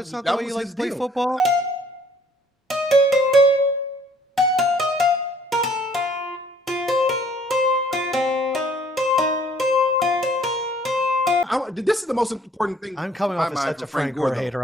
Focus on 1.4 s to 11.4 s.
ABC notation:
X:1
M:4/4
L:1/16
Q:1/4=144
K:Bbm
V:1 name="Cuban tres"
f2 z8 z2 e2 d2 | c2 d2 z8 g2 f2 | e2 f2 z3 B =A3 F4 z | z2 F2 c2 B4 c4 F2 |
C4 E4 c2 E4 c2- | c2 F2 c2 B4 c4 F2 |]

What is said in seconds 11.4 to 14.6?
I, this is the most important thing. I'm coming off as such a Frank Gore, Gore hater.